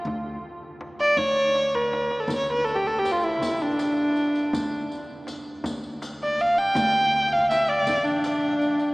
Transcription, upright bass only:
X:1
M:6/8
L:1/8
Q:3/8=54
K:none
V:1 name="Upright bass" clef=bass
D,, z2 D,,3 | D,,3 A,,,3 | D,, z2 D,,3 | D,,3 A,,,3 |]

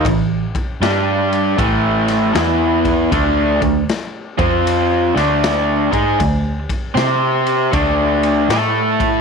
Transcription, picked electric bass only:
X:1
M:4/4
L:1/8
Q:"Swing" 1/4=78
K:Ddor
V:1 name="Picked electric bass" clef=bass
A,,, z G,,2 A,,,2 E,,2 | D,, D,, z F,,2 D,,2 ^G,, | D,, z C,2 D,,2 A,,2 |]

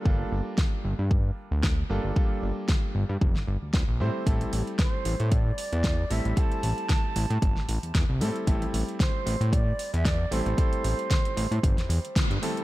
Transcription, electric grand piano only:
X:1
M:4/4
L:1/8
Q:"Swing 16ths" 1/4=114
K:Aphr
V:1 name="Electric grand piano"
[G,B,DFA]6- [G,B,DFA] [G,B,DFA] | [G,B,DFA]6- [G,B,DFA] [G,A,CEc] | [G,A,CEA]6- [G,A,CEA] [G,A,CEA] | [G,A,CEA]6- [G,A,CEA] [G,A,CEA] |
[G,A,CEA]6- [G,A,CEA] [G,A,CEA] | [G,A,CEA]6- [G,A,CEA] [G,A,CEA] |]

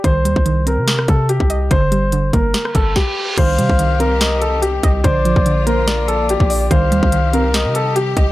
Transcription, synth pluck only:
X:1
M:4/4
L:1/8
Q:1/4=144
K:Cm
V:1 name="Synth pluck" clef=bass
E, G, E, C4 e | D, G, D, B,4- B, | E, G, E, C4 e | D, F, D, B,4 d |
E, G, E, C4 e |]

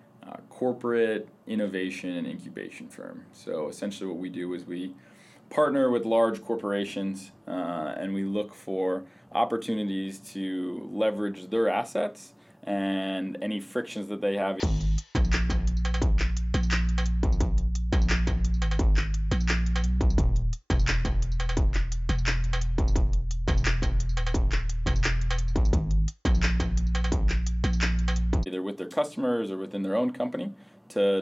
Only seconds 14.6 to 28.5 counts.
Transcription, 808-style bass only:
X:1
M:4/4
L:1/8
Q:"Swing 16ths" 1/4=173
K:D#phr
V:1 name="808-style bass" clef=bass
G,,,2 z A,,,4- A,,,- | A,,,3 A,,,4- A,,,- | A,,,3 A,,,4 G,,,- | G,,,3 A,,,3 B,,,2 |
D,,,2 z E,,,4- E,,,- | E,,,3 E,,,4- E,,,- | E,,,3 E,,,4 D,,,- | D,,,3 E,,,4 A,,, |
G,,,2 z A,,,4- A,,,- | A,,,3 A,,,4- A,,, |]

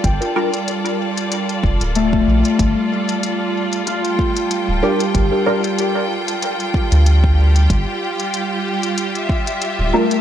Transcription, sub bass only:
X:1
M:4/4
L:1/16
Q:"Swing 16ths" 1/4=94
K:Cmix
V:1 name="Sub bass" clef=bass
G,,, z8 z F,,, D,,,3 B,,, z | G,,, z12 D,,, z2 | G,,, z8 z2 D,,4- D,, | G,,, z12 D,,, z2 |]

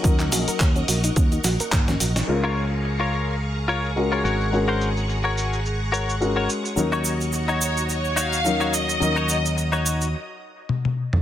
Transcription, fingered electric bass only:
X:1
M:4/4
L:1/8
Q:"Swing 16ths" 1/4=107
K:Ebm
V:1 name="Fingered electric bass" clef=bass
E,, B,,, E,, B,,, E,, B,,, E,, B,,, | D,,6- D,, A,,,- | A,,,6- A,,, z | E,,8 |
E,,4 z4 |]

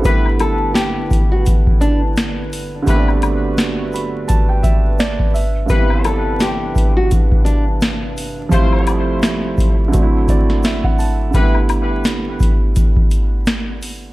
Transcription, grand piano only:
X:1
M:4/4
L:1/16
Q:"Swing 16ths" 1/4=85
K:G
V:1 name="Grand piano"
A z12 z3 | z6 b2 a g e2 d2 e2 | z16 | z8 z2 d2 e f a2 |
z16 |]
V:2 name="Grand piano"
[D,G,A,B,E]16 | [D,G,A,B,CD]12- [D,G,A,B,CD]2 z2 | [G,,D,G,B,CE]16 | [=F,G,A,CE]8 [D,^F,A,CDE]8 |
[D,G,A,B,E]16 |]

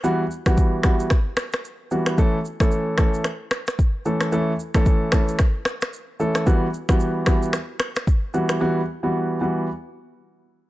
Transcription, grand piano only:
X:1
M:4/4
L:1/16
Q:"Swing 16ths" 1/4=112
K:Amix
V:1 name="Grand piano"
[E,G,B,F] z2 [E,G,B,F]3 [E,G,B,F]2 z6 [E,G,B,F]2 | [E,A,CA] z2 [E,A,CA]3 [E,A,CA]2 z6 [E,A,CA]2 | [E,A,CA] z2 [E,A,CA]3 [E,A,CA]2 z6 [E,A,CA]2 | [E,G,B,F] z2 [E,G,B,F]3 [E,G,B,F]2 z6 [E,G,B,F]2 |
[E,G,B,F] z2 [E,G,B,F]3 [E,G,B,F]2 z8 |]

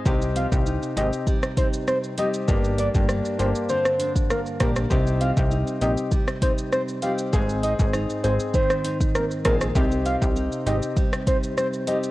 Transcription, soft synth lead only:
X:1
M:4/4
L:1/16
Q:1/4=99
K:Cm
V:1 name="Soft synth lead"
z2 f z3 e z3 c z c z e z | z2 d z3 c z c3 z B z B z | z2 f z3 e z3 c z c z f z | z2 e z3 c z c3 z B z B z |
z2 f z3 e z3 c z c z e z |]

